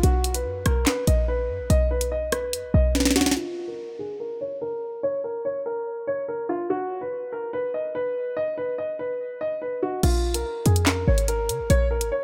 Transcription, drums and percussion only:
0.03 closed hi-hat medium
0.24 closed hi-hat medium
0.34 closed hi-hat medium
0.66 cross-stick loud
0.66 closed hi-hat medium
0.86 snare loud
0.86 clap loud
0.86 closed hi-hat loud
1.07 closed hi-hat medium
1.70 closed hi-hat medium
2.01 closed hi-hat medium
2.32 cross-stick medium
2.32 closed hi-hat medium
2.53 closed hi-hat loud
2.95 snare medium
3.00 snare medium
3.05 snare medium
3.11 snare medium
3.16 snare medium
3.16 closed hi-hat medium
3.21 snare medium
3.26 snare loud
3.26 closed hi-hat medium
3.31 snare loud
3.37 closed hi-hat soft
10.03 closed hi-hat medium
10.03 crash medium
10.34 closed hi-hat medium
10.66 closed hi-hat medium
10.76 closed hi-hat medium
10.86 snare loud
10.86 clap loud
11.18 closed hi-hat medium
11.28 closed hi-hat medium
11.49 closed hi-hat medium
11.70 closed hi-hat medium
12.01 closed hi-hat medium

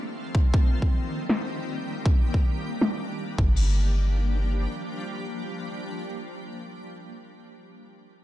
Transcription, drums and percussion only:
0.35 kick medium
0.54 kick loud
0.82 kick medium
1.29 snare loud
2.06 kick loud
2.34 kick medium
2.81 snare loud
3.38 kick loud

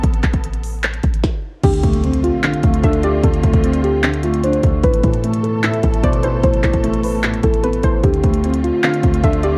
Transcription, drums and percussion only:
0.04 kick loud
0.04 closed hi-hat medium
0.14 closed hi-hat medium
0.24 kick loud
0.24 clap medium
0.24 closed hi-hat medium
0.34 kick loud
0.34 closed hi-hat medium
0.44 closed hi-hat medium
0.54 closed hi-hat medium
0.64 closed hi-hat medium
0.64 open hi-hat medium
0.84 clap loud
0.84 closed hi-hat medium
0.94 closed hi-hat medium
1.03 kick loud
1.03 closed hi-hat medium
1.14 closed hi-hat medium
1.24 kick loud
1.24 snare medium
1.63 kick loud
1.63 closed hi-hat medium
1.63 crash loud
1.74 closed hi-hat medium
1.83 kick loud
1.83 closed hi-hat medium
1.94 closed hi-hat medium
2.04 closed hi-hat medium
2.14 closed hi-hat medium
2.24 closed hi-hat medium
2.44 clap loud
2.44 closed hi-hat medium
2.54 closed hi-hat medium
2.63 kick loud
2.63 closed hi-hat medium
2.74 closed hi-hat medium
2.84 kick loud
2.84 closed hi-hat medium
2.93 closed hi-hat medium
3.03 closed hi-hat medium
3.24 kick loud
3.24 closed hi-hat medium
3.34 closed hi-hat medium
3.44 kick loud
3.44 closed hi-hat medium
3.54 kick loud
3.54 closed hi-hat medium
3.64 closed hi-hat medium
3.74 closed hi-hat medium
3.84 closed hi-hat medium
4.04 clap loud
4.04 closed hi-hat medium
4.14 closed hi-hat medium
4.23 closed hi-hat medium
4.34 closed hi-hat medium
4.44 closed hi-hat medium
4.53 closed hi-hat medium
4.63 kick loud
4.63 closed hi-hat medium
4.84 kick loud
4.84 closed hi-hat medium
4.94 closed hi-hat medium
5.04 kick loud
5.04 closed hi-hat medium
5.14 closed hi-hat medium
5.24 closed hi-hat medium
5.34 closed hi-hat medium
5.44 closed hi-hat medium
5.64 clap loud
5.64 closed hi-hat medium
5.74 closed hi-hat medium
5.83 kick loud
5.83 closed hi-hat medium
5.94 closed hi-hat medium
6.04 kick loud
6.04 closed hi-hat medium
6.13 closed hi-hat medium
6.23 closed hi-hat medium
6.44 kick loud
6.44 closed hi-hat medium
6.54 closed hi-hat medium
6.64 kick loud
6.64 clap medium
6.64 closed hi-hat medium
6.74 kick loud
6.74 closed hi-hat medium
6.84 closed hi-hat medium
6.94 closed hi-hat medium
7.04 closed hi-hat medium
7.04 open hi-hat medium
7.24 clap loud
7.24 closed hi-hat medium
7.34 closed hi-hat medium
7.43 kick loud
7.43 closed hi-hat medium
7.54 closed hi-hat medium
7.64 closed hi-hat medium
7.73 closed hi-hat medium
7.83 kick loud
7.83 closed hi-hat medium
8.04 kick loud
8.04 closed hi-hat medium
8.14 closed hi-hat medium
8.24 kick loud
8.24 closed hi-hat medium
8.34 closed hi-hat medium
8.44 closed hi-hat medium
8.54 closed hi-hat medium
8.64 closed hi-hat medium
8.84 clap loud
8.84 closed hi-hat medium
8.94 closed hi-hat medium
9.03 kick loud
9.03 closed hi-hat medium
9.14 closed hi-hat medium
9.24 kick loud
9.24 closed hi-hat medium
9.33 closed hi-hat medium
9.43 closed hi-hat medium

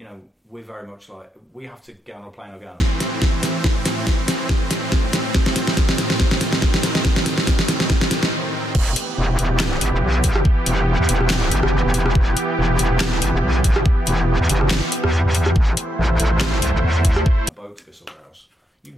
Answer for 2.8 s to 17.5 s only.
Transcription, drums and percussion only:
3.00 snare medium
3.00 closed hi-hat medium
3.22 kick medium
3.22 snare medium
3.43 snare medium
3.43 closed hi-hat medium
3.64 kick medium
3.64 snare medium
3.86 snare medium
3.86 closed hi-hat medium
4.07 kick loud
4.07 snare medium
4.07 closed hi-hat soft
4.28 snare medium
4.28 closed hi-hat medium
4.49 kick loud
4.49 snare medium
4.71 snare medium
4.71 closed hi-hat medium
4.92 kick loud
4.92 snare medium
5.13 snare medium
5.13 closed hi-hat medium
5.34 kick loud
5.34 snare medium
5.46 snare medium
5.56 snare medium
5.56 closed hi-hat medium
5.67 snare medium
5.77 kick loud
5.77 snare medium
5.77 closed hi-hat soft
5.89 snare medium
5.98 snare medium
5.98 closed hi-hat medium
6.10 snare medium
6.20 kick loud
6.20 snare loud
6.31 snare medium
6.41 snare loud
6.41 closed hi-hat medium
6.53 snare medium
6.62 kick loud
6.62 snare medium
6.74 snare medium
6.83 snare loud
6.83 closed hi-hat medium
6.95 snare medium
7.05 kick loud
7.05 snare loud
7.16 snare medium
7.26 snare loud
7.26 closed hi-hat medium
7.38 snare medium
7.47 kick medium
7.47 snare loud
7.47 closed hi-hat soft
7.59 snare medium
7.68 snare loud
7.68 closed hi-hat medium
7.80 snare medium
7.90 kick loud
7.90 snare loud
8.01 snare loud
8.11 snare loud
8.11 closed hi-hat medium
8.23 snare loud
8.75 kick loud
8.75 crash loud
8.96 closed hi-hat medium
9.39 closed hi-hat medium
9.60 cross-stick medium
9.60 snare loud
9.60 clap medium
9.81 closed hi-hat medium
10.24 kick medium
10.24 closed hi-hat medium
10.35 cross-stick medium
10.45 kick loud
10.66 closed hi-hat medium
11.09 closed hi-hat medium
11.21 cross-stick medium
11.30 snare loud
11.30 clap medium
11.51 closed hi-hat medium
11.63 cross-stick medium
11.94 closed hi-hat medium
12.06 cross-stick medium
12.15 kick loud
12.37 closed hi-hat medium
12.79 closed hi-hat medium
13.00 cross-stick medium
13.00 snare loud
13.00 clap medium
13.22 closed hi-hat medium
13.64 kick medium
13.64 closed hi-hat medium
13.76 cross-stick medium
13.86 kick loud
14.07 closed hi-hat medium
14.49 closed hi-hat medium
14.61 cross-stick medium
14.71 snare loud
14.71 clap medium
14.92 closed hi-hat medium
15.04 cross-stick medium
15.35 closed hi-hat medium
15.46 cross-stick medium
15.56 kick loud
15.77 closed hi-hat medium
16.20 closed hi-hat medium
16.41 cross-stick medium
16.41 snare loud
16.41 clap medium
16.62 closed hi-hat medium
17.05 kick medium
17.05 closed hi-hat medium
17.16 cross-stick medium
17.26 kick loud

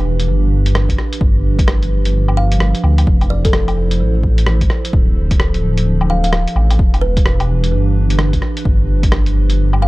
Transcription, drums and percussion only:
0.20 closed hi-hat medium
0.66 closed hi-hat medium
0.75 cross-stick loud
0.89 kick medium
0.89 closed hi-hat soft
0.99 cross-stick medium
1.13 closed hi-hat medium
1.21 kick loud
1.59 kick loud
1.59 closed hi-hat medium
1.68 cross-stick loud
1.83 closed hi-hat soft
2.05 closed hi-hat medium
2.28 low woodblock medium
2.37 low woodblock soft
2.52 closed hi-hat medium
2.60 cross-stick loud
2.75 closed hi-hat soft
2.84 low woodblock soft
2.98 closed hi-hat medium
2.98 low woodblock soft
3.07 kick loud
3.21 closed hi-hat soft
3.21 low woodblock soft
3.45 kick loud
3.45 closed hi-hat medium
3.53 cross-stick loud
3.68 closed hi-hat soft
3.68 low woodblock medium
3.91 closed hi-hat medium
4.23 kick medium
4.38 closed hi-hat medium
4.46 cross-stick loud
4.61 kick medium
4.61 closed hi-hat soft
4.70 cross-stick medium
4.85 closed hi-hat medium
4.93 kick loud
5.31 kick loud
5.31 closed hi-hat medium
5.40 cross-stick loud
5.54 closed hi-hat soft
5.78 closed hi-hat medium
6.01 low woodblock soft
6.10 low woodblock soft
6.24 closed hi-hat medium
6.33 cross-stick loud
6.48 closed hi-hat soft
6.56 low woodblock soft
6.71 closed hi-hat medium
6.71 low woodblock soft
6.79 kick loud
6.94 closed hi-hat soft
6.94 low woodblock soft
7.17 kick loud
7.17 closed hi-hat medium
7.26 cross-stick loud
7.40 closed hi-hat soft
7.40 low woodblock medium
7.64 closed hi-hat medium
8.10 closed hi-hat medium
8.19 cross-stick loud
8.33 kick medium
8.33 closed hi-hat soft
8.42 cross-stick medium
8.57 closed hi-hat medium
8.65 kick loud
9.03 kick loud
9.03 closed hi-hat medium
9.12 cross-stick loud
9.26 closed hi-hat soft
9.50 closed hi-hat medium
9.73 low woodblock medium
9.82 low woodblock soft

